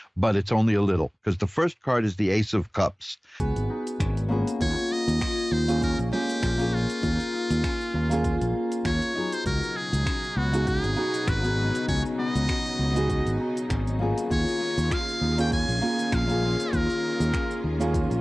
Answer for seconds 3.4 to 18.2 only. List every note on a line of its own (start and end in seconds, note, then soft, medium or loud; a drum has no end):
3.40 3.52 C#2 medium
3.40 4.26 B3 medium
3.40 4.30 B3 medium
3.40 4.00 C#4 medium
3.40 3.69 D#4 medium
3.40 4.27 D#4 medium
3.40 4.28 F#4 medium
3.40 4.66 F#4 medium
3.40 4.28 G#4 loud
3.40 shaker medium
3.56 3.67 G#1 medium
3.56 closed hi-hat soft
3.56 shaker soft
3.70 5.51 D#4 medium
3.87 closed hi-hat soft
3.87 shaker medium
4.00 4.42 G#1 medium
4.00 5.81 C#4 medium
4.00 finger snap loud
4.00 kick loud
4.00 closed hi-hat medium
4.00 shaker medium
4.17 closed hi-hat soft
4.17 shaker soft
4.29 5.64 A#3 medium
4.29 4.97 B3 loud
4.29 5.64 C#4 medium
4.29 5.65 F4 medium
4.29 5.65 G#4 medium
4.48 closed hi-hat soft
4.48 shaker medium
4.60 4.75 D#2 loud
4.60 5.21 F4 medium
4.60 4.94 C#5 loud
4.60 kick loud
4.60 closed hi-hat medium
4.60 shaker medium
4.78 shaker soft
4.91 6.12 A#3 medium
4.91 5.54 D#5 loud
5.08 5.19 D#2 medium
5.08 closed hi-hat soft
5.08 shaker medium
5.21 6.42 F4 medium
5.21 finger snap medium
5.21 kick loud
5.21 closed hi-hat medium
5.21 shaker soft
5.39 shaker soft
5.51 5.94 D#2 medium
5.51 7.33 D#4 medium
5.51 5.82 C5 loud
5.68 6.09 A#3 medium
5.68 6.09 C#4 medium
5.68 6.09 F4 medium
5.68 6.10 G#4 medium
5.68 closed hi-hat soft
5.68 shaker medium
5.82 7.63 C#4 medium
5.82 5.97 A#4 loud
5.82 kick loud
5.82 closed hi-hat medium
5.82 shaker medium
5.99 6.10 A#1 medium
5.99 closed hi-hat soft
5.99 shaker soft
6.11 6.56 G#3 loud
6.11 6.55 A#3 loud
6.11 6.72 A#3 loud
6.11 6.55 C#4 medium
6.11 6.56 F4 medium
6.11 6.76 G4 loud
6.29 closed hi-hat soft
6.29 shaker medium
6.42 6.85 A#1 medium
6.42 7.02 F4 medium
6.42 finger snap loud
6.42 kick loud
6.42 closed hi-hat medium
6.42 shaker medium
6.57 8.06 A#3 medium
6.57 8.07 C#4 medium
6.57 8.07 F4 medium
6.57 8.08 G#4 loud
6.57 closed hi-hat soft
6.57 shaker soft
6.73 7.94 A#3 medium
6.73 8.55 F4 loud
6.90 closed hi-hat soft
6.90 shaker medium
7.03 7.17 D#2 medium
7.03 8.24 F4 medium
7.03 kick medium
7.03 closed hi-hat medium
7.03 shaker soft
7.20 closed hi-hat soft
7.20 shaker soft
7.33 9.15 D#4 medium
7.50 7.61 D#2 medium
7.50 closed hi-hat soft
7.50 shaker medium
7.64 10.06 C#4 medium
7.64 finger snap loud
7.64 kick loud
7.64 closed hi-hat medium
7.64 shaker medium
7.81 shaker soft
7.94 8.36 D#2 medium
7.94 8.54 A#3 loud
8.09 9.11 A#3 medium
8.09 9.12 C#4 medium
8.09 9.12 F4 medium
8.09 9.13 G#4 loud
8.09 closed hi-hat soft
8.09 shaker medium
8.24 8.85 F4 medium
8.24 kick loud
8.24 closed hi-hat medium
8.24 shaker medium
8.41 8.52 A#1 medium
8.41 closed hi-hat soft
8.41 shaker soft
8.55 10.43 A#3 medium
8.72 closed hi-hat soft
8.72 shaker medium
8.85 8.99 D#2 loud
8.85 9.51 F4 medium
8.85 9.35 C#5 medium
8.85 finger snap loud
8.85 kick loud
8.85 closed hi-hat medium
8.85 shaker medium
9.02 closed hi-hat soft
9.02 shaker soft
9.14 10.50 F#3 medium
9.14 10.49 B3 medium
9.14 9.75 D#4 medium
9.14 10.49 D#4 medium
9.14 10.51 G#4 medium
9.32 9.46 C5 medium
9.32 closed hi-hat soft
9.32 shaker medium
9.45 9.59 C#2 loud
9.45 14.26 B2 medium
9.45 14.26 C#3 medium
9.45 14.26 F#3 medium
9.45 14.26 D#4 medium
9.45 10.67 F#4 medium
9.45 9.78 A#4 loud
9.45 kick loud
9.45 closed hi-hat medium
9.45 shaker medium
9.63 shaker soft
9.76 11.58 D#4 medium
9.76 10.39 G#4 loud
9.93 10.04 C#2 medium
9.93 closed hi-hat soft
9.93 shaker medium
10.06 11.88 C#4 medium
10.06 finger snap loud
10.06 kick loud
10.06 closed hi-hat medium
10.06 shaker medium
10.24 shaker soft
10.36 10.79 C#2 medium
10.36 10.97 B3 loud
10.36 10.69 F#4 medium
10.53 10.94 B3 medium
10.53 10.94 D#4 medium
10.53 10.94 F#4 medium
10.53 10.95 G#4 medium
10.53 closed hi-hat soft
10.53 shaker medium
10.67 11.27 F#4 medium
10.67 11.30 G#4 loud
10.67 kick loud
10.67 closed hi-hat medium
10.67 shaker medium
10.84 10.95 G#1 medium
10.84 closed hi-hat soft
10.84 shaker soft
10.96 11.40 B3 loud
10.96 12.18 B3 medium
10.96 11.40 D#4 medium
10.96 11.40 F#4 medium
10.96 11.41 G#4 loud
11.14 closed hi-hat soft
11.14 shaker medium
11.27 11.70 G#1 medium
11.27 12.48 F#4 medium
11.27 11.88 B4 loud
11.27 finger snap loud
11.27 kick loud
11.27 closed hi-hat medium
11.27 shaker medium
11.43 12.91 B3 medium
11.43 12.92 D#4 medium
11.43 12.92 F#4 medium
11.43 12.93 G#4 loud
11.43 closed hi-hat soft
11.43 shaker soft
11.58 13.39 D#4 medium
11.75 closed hi-hat soft
11.75 shaker medium
11.88 12.02 C#2 loud
11.88 13.70 C#4 medium
11.88 12.02 C#5 loud
11.88 kick loud
11.88 closed hi-hat medium
11.88 shaker medium
12.05 shaker soft
12.18 12.78 B3 loud
12.18 13.36 D#5 loud
12.35 12.46 C#2 medium
12.35 closed hi-hat soft
12.35 shaker medium
12.49 13.09 F#4 medium
12.49 finger snap loud
12.49 kick loud
12.49 closed hi-hat medium
12.49 shaker medium
12.66 shaker soft
12.79 13.21 C#2 medium
12.79 14.00 B3 medium
12.94 13.96 B3 medium
12.94 13.97 D#4 medium
12.94 13.97 F#4 medium
12.94 13.98 G#4 loud
12.94 closed hi-hat soft
12.94 shaker medium
13.09 14.36 F#4 medium
13.09 kick loud
13.09 closed hi-hat medium
13.09 shaker medium
13.26 13.37 G#1 medium
13.26 closed hi-hat soft
13.26 shaker soft
13.39 15.21 D#4 medium
13.57 closed hi-hat soft
13.57 shaker medium
13.70 14.12 G#1 medium
13.70 15.51 C#4 medium
13.70 finger snap loud
13.70 kick loud
13.70 closed hi-hat medium
13.70 shaker medium
13.87 closed hi-hat soft
13.87 shaker soft
13.99 15.34 A#3 medium
13.99 14.67 B3 medium
13.99 15.34 C#4 medium
13.99 15.35 F4 medium
13.99 15.35 G#4 medium
14.18 closed hi-hat soft
14.18 shaker medium
14.30 14.44 D#2 medium
14.30 18.20 D#3 medium
14.30 18.20 C#4 medium
14.30 14.91 F4 medium
14.30 18.20 F4 medium
14.30 18.20 G#4 medium
14.30 14.95 C#5 loud
14.30 kick loud
14.30 closed hi-hat soft
14.30 shaker medium
14.48 shaker soft
14.61 15.81 A#3 medium
14.78 14.89 D#2 medium
14.78 closed hi-hat soft
14.78 shaker medium
14.91 16.12 F4 medium
14.91 15.39 F5 loud
14.91 finger snap loud
14.91 kick loud
14.91 closed hi-hat medium
14.91 shaker medium
15.09 shaker soft
15.21 15.64 D#2 medium
15.21 17.03 D#4 medium
15.38 15.78 A#3 medium
15.38 15.79 C#4 medium
15.38 15.79 F4 medium
15.38 15.79 G#4 medium
15.38 15.52 G5 loud
15.38 closed hi-hat soft
15.38 shaker medium
15.52 17.33 C#4 medium
15.52 16.16 G#5 loud
15.52 kick loud
15.52 closed hi-hat medium
15.52 shaker medium
15.69 15.80 A#1 medium
15.69 closed hi-hat soft
15.69 shaker soft
15.81 16.25 A#3 loud
15.81 16.42 A#3 loud
15.81 16.25 C#4 medium
15.81 16.25 F4 medium
15.81 16.26 G#4 loud
15.99 closed hi-hat soft
15.99 shaker medium
16.12 16.55 A#1 medium
16.12 16.72 F4 medium
16.12 16.76 F5 medium
16.12 finger snap loud
16.12 kick loud
16.12 closed hi-hat medium
16.12 shaker medium
16.28 17.76 A#3 medium
16.28 17.76 C#4 medium
16.28 17.77 F4 medium
16.28 17.78 G#4 loud
16.28 closed hi-hat soft
16.28 shaker soft
16.43 17.63 A#3 medium
16.60 closed hi-hat soft
16.60 shaker medium
16.73 16.87 D#2 loud
16.73 17.93 F4 medium
16.73 17.65 A#4 medium
16.73 kick loud
16.73 closed hi-hat medium
16.73 shaker medium
16.90 closed hi-hat soft
16.90 shaker soft
17.03 18.20 D#4 medium
17.20 17.31 D#2 medium
17.20 closed hi-hat soft
17.20 shaker medium
17.33 18.20 C#4 medium
17.33 finger snap loud
17.33 kick loud
17.33 closed hi-hat medium
17.33 shaker medium
17.51 shaker soft
17.64 18.06 D#2 medium
17.64 18.20 A#3 medium
17.79 18.20 A#3 medium
17.79 18.20 C#4 medium
17.79 18.20 F4 medium
17.79 18.20 G#4 loud
17.79 closed hi-hat soft
17.79 shaker medium
17.94 18.20 F4 medium
17.94 kick loud
17.94 closed hi-hat medium
17.94 shaker medium
18.11 18.20 A#1 medium
18.11 closed hi-hat soft
18.11 shaker soft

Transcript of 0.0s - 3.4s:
but it's only a little. Because the first card is the Ace of Cups.